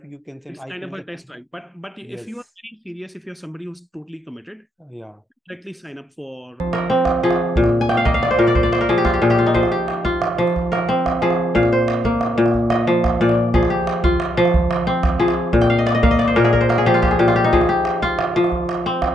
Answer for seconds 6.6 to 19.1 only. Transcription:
Already playing: kora F3 C4 D4 D#4 F4 G4 C5
6.73 kora A#4, calabash click
6.81 calabash click
6.90 kora C4
7.05 calabash thump, calabash click
7.23 kora F3 G#4
7.31 calabash click
7.56 kora A#2, calabash thump
7.64 calabash click
7.81 kora G#5
7.89 kora G5, calabash click
7.97 kora F5
8.05 kora A#3 D#5, calabash thump, calabash click
8.14 kora F5
8.23 kora D5, calabash click
8.30 kora C5, calabash click
8.39 kora A#2 A#4, calabash click
8.47 kora D5, calabash click
8.55 kora C5, calabash thump
8.63 kora D5
8.72 kora C5, calabash click
8.81 kora A#4, calabash click
8.89 kora F3 G#4
8.98 kora G4
9.05 kora F4, calabash thump, calabash click
9.14 kora G4
9.22 kora A#2 G#4
9.30 kora G4, calabash click
9.38 kora F4
9.46 kora D#4
9.54 kora F3 C5, calabash thump
9.63 calabash click
9.72 kora G4
9.88 calabash click
10.05 kora F4, calabash thump, calabash click
10.22 calabash click
10.30 calabash click
10.38 kora F3, calabash click
10.47 calabash click
10.56 calabash thump
10.72 kora A#4, calabash click
10.81 calabash click
10.89 kora C4
11.06 calabash thump, calabash click
11.22 kora F3 G#4
11.30 calabash click
11.55 kora A#2 F5, calabash thump, calabash click
11.63 calabash click
11.72 kora C5
11.88 calabash click
12.04 kora A#3, calabash thump, calabash click
12.21 calabash click
12.38 kora A#2, calabash click
12.46 calabash click
12.54 calabash thump
12.63 calabash click
12.70 kora D#5, calabash click
12.87 kora F3
13.04 calabash thump, calabash click
13.21 kora A#2 D5, calabash click
13.29 calabash click
13.38 calabash click
13.54 kora F3 G#4, calabash thump
13.63 calabash click
13.70 kora G4
13.87 calabash click
14.04 kora F4, calabash thump, calabash click
14.20 calabash click
14.29 calabash click
14.37 kora F3, calabash click
14.45 calabash click
14.54 calabash thump
14.71 calabash click
14.79 calabash click
14.87 kora C4
15.03 calabash thump, calabash click
15.20 kora F3 G#4
15.28 calabash click
15.53 kora A#2, calabash thump
15.61 kora G5, calabash click
15.70 kora F5
15.78 kora D#5
15.86 kora D5, calabash click
15.95 kora D#5
16.03 kora A#3 F5, calabash thump, calabash click
16.11 kora D#5
16.19 kora D5, calabash click
16.28 kora C5, calabash click
16.36 kora A#2 A#4, calabash click
16.44 kora G#4, calabash click
16.53 kora A#4, calabash thump
16.61 kora C5
16.69 kora A#4, calabash click
16.78 kora G#4, calabash click
16.86 kora F3 G4
16.94 kora F4
17.02 kora G4, calabash thump, calabash click
17.11 kora G#4
17.19 kora A#2 G4
17.28 kora F4, calabash click
17.36 kora G4
17.44 kora D#4
17.53 kora F3 G#4, calabash thump
17.61 calabash click
17.69 kora G4
17.85 calabash click
18.02 kora F4, calabash thump, calabash click
18.19 calabash click
18.27 calabash click
18.36 kora F3, calabash click
18.44 calabash click
18.52 calabash thump
18.69 calabash click
18.77 calabash click
18.86 kora C4
19.02 calabash thump, calabash click

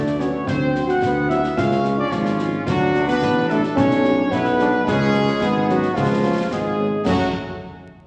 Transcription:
Already playing: tuba D2, trombone section A3, euphonium D4, trumpet section D5
0.07 snare
0.19 french horn section F#3 B3 F#4, trombone section B3, euphonium C#4, trumpet section C#5, snare
0.46 tuba D2, euphonium C4, trombone section C4, trumpet section C5, concert bass drum, snare
0.75 french horn section F#3 C4 F#4, snare
0.87 euphonium F#4, trumpet section F#5, snare
1.02 tuba D2, trombone section B3, concert bass drum, snare
1.28 french horn section F#3 C4 F#4, euphonium E4, trumpet section E5, snare
1.44 snare
1.56 tuba C#2, trombone section C#4, euphonium F4, trumpet section F5, concert bass drum, snare
1.72 snare
1.84 french horn section G#3 C#4 F4, snare
1.98 euphonium D4, trumpet section D5
2.10 tuba G#1, euphonium F3, trumpet section F4, concert bass drum, snare
2.25 snare
2.38 french horn section G#3 C#4 F4, snare
2.65 tuba D2, euphonium F#3, trombone section D4, trumpet section F#4, concert bass drum, snare, crash
2.95 french horn section F#3 A3 D4, snare
3.07 euphonium B3, trumpet section B4, snare
3.22 tuba A1, concert bass drum, snare
3.49 french horn section F#3 A3 D4, euphonium A3, trumpet section A4, snare
3.63 snare
3.76 tuba B1, euphonium C#4, trumpet section C#5, concert bass drum, snare
3.91 snare
4.04 french horn section F#3 G#3 D4, snare
4.31 tuba B1, euphonium B3, trombone section E4, trumpet section B4, concert bass drum, snare
4.45 snare
4.59 french horn section F#3 G#3 D4, trombone section D4, snare
4.85 tuba C#2, euphonium G#3, trombone section C#4, trumpet section G#4, concert bass drum, snare
5.13 french horn section F#3 B3 C#4, snare
5.28 snare
5.41 tuba G#1, trombone section B3, concert bass drum, snare
5.68 french horn section F#3 B3 C#4, euphonium F#3, trumpet section F#4, snare
5.83 snare
5.94 tuba C#2, euphonium F3, trombone section G#3, trumpet section F4, concert bass drum, snare
6.22 french horn section G#3 B3 C#4, trombone section C#4
6.51 tuba G#1, euphonium G#3, trombone section B3, trumpet section G#4, concert bass drum, snare
6.77 french horn section G#3 B3 C#4
7.05 tuba F#2, euphonium F#3, french horn section F#3 A3 C#4, trombone section F#3 A3, trumpet section F#4, concert bass drum, snare, crash

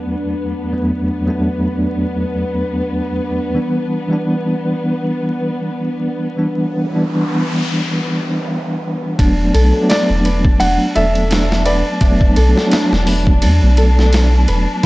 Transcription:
Already playing: tine electric piano E2 F#3 A3 B3 D4, string section B3, synth drone D4
0.72 tine electric piano E2 F#3 A3 B3 D4
1.26 tine electric piano E2 F#3 A3 B3
1.30 tine electric piano D4
3.54 tine electric piano E3 G3 B3 D4
4.09 tine electric piano E3 G3 B3
4.13 tine electric piano D4
6.36 tine electric piano E3 G3 B3 D4, noise sweep
6.90 tine electric piano E3 G3 B3
6.95 tine electric piano D4
9.18 sub bass E1, tine electric piano F#3 A3 B3 D4, string section D4, nylon-string guitar D4, kick, ride
9.54 sub bass B1, nylon-string guitar A4, ride
9.73 tine electric piano F#3 A3 B3
9.77 tine electric piano D4
9.89 nylon-string guitar D4, felt piano D5, snare, ride
10.10 sub bass E1
10.25 nylon-string guitar B4, ride
10.45 kick
10.60 sub bass E1, nylon-string guitar D4, felt piano F#5, ride
10.95 sub bass E1, nylon-string guitar A4, felt piano E5, ride
11.15 ride
11.30 nylon-string guitar D4, snare, ride
11.52 snare
11.65 nylon-string guitar B4, felt piano D5, ride
12.01 sub bass E1, tine electric piano F#3 A3 B3 D4, nylon-string guitar D4, kick, ride
12.21 kick
12.36 sub bass B1, nylon-string guitar A4, ride
12.55 tine electric piano F#3 A3 B3, snare
12.60 tine electric piano D4
12.71 nylon-string guitar D4, snare, ride
12.92 sub bass E1, snare
13.07 nylon-string guitar B4, open hi-hat
13.27 kick
13.42 sub bass E2, nylon-string guitar D4, ride
13.63 sub bass B1
13.77 nylon-string guitar A4, ride
13.99 snare
14.13 nylon-string guitar D4, snare, ride
14.48 sub bass E1, nylon-string guitar B4, ride

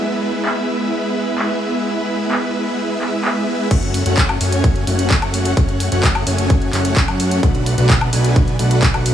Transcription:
0.00 supersaw synth G#3 B3 E4 B4 E5
0.45 clap
1.38 clap
2.31 clap
3.01 clap
3.25 clap
3.71 analog synth bass F#1, supersaw synth A3 C#4 F#4 C#5 F#5, kick, closed hi-hat, crash
3.83 closed hi-hat
3.94 open hi-hat
4.06 analog synth bass F#1, supersaw synth A3 C#4 F#4 C#5 F#5, closed hi-hat
4.18 kick, clap, closed hi-hat
4.29 closed hi-hat, high woodblock
4.41 analog synth bass F#1, supersaw synth A3 C#4 F#4 C#5 G#5, open hi-hat
4.52 closed hi-hat
4.64 kick, closed hi-hat
4.76 closed hi-hat
4.87 analog synth bass F#1, supersaw synth A3 C#4 F#4 C#5 F#5, open hi-hat
4.99 closed hi-hat
5.11 kick, clap, closed hi-hat
5.22 analog synth bass F#1, supersaw synth A3 C#4 F#4 C#5 F#5, closed hi-hat, high woodblock
5.34 open hi-hat
5.45 closed hi-hat
5.57 analog synth bass F#1, supersaw synth A3, kick, closed hi-hat
5.69 closed hi-hat
5.80 open hi-hat
5.92 analog synth bass F#1, supersaw synth A3 C#4 F#4 C#5 F#5, closed hi-hat
6.04 kick, clap, closed hi-hat
6.15 closed hi-hat, high woodblock
6.27 analog synth bass F#1, supersaw synth A3 C#4 F#4 C#5 G#5, open hi-hat
6.38 closed hi-hat
6.50 kick, closed hi-hat
6.62 closed hi-hat
6.73 analog synth bass F#1, supersaw synth A3 C#4 F#4 C#5 F#5, clap, open hi-hat
6.85 closed hi-hat
6.97 kick, clap, closed hi-hat
7.08 analog synth bass F#2, supersaw synth A3 C#4 F#4 C#5 F#5, closed hi-hat, high woodblock
7.20 open hi-hat
7.31 closed hi-hat
7.43 analog synth bass B1, supersaw synth A3 D4 F#4 B4 F#5, kick, closed hi-hat
7.55 closed hi-hat
7.66 open hi-hat
7.78 analog synth bass B1, supersaw synth A3 D4 F#4 B4 F#5, closed hi-hat
7.90 kick, clap, closed hi-hat
8.01 closed hi-hat, high woodblock
8.13 analog synth bass B1, supersaw synth A3 D4 F#4 B4 G#5, open hi-hat
8.24 closed hi-hat
8.36 kick, closed hi-hat
8.48 closed hi-hat
8.59 analog synth bass B1, supersaw synth A3 D4 F#4 B4 F#5, open hi-hat
8.71 closed hi-hat
8.83 kick, clap, closed hi-hat
8.94 analog synth bass B1, supersaw synth A3 D4 F#4 B4 F#5, closed hi-hat, high woodblock
9.06 open hi-hat

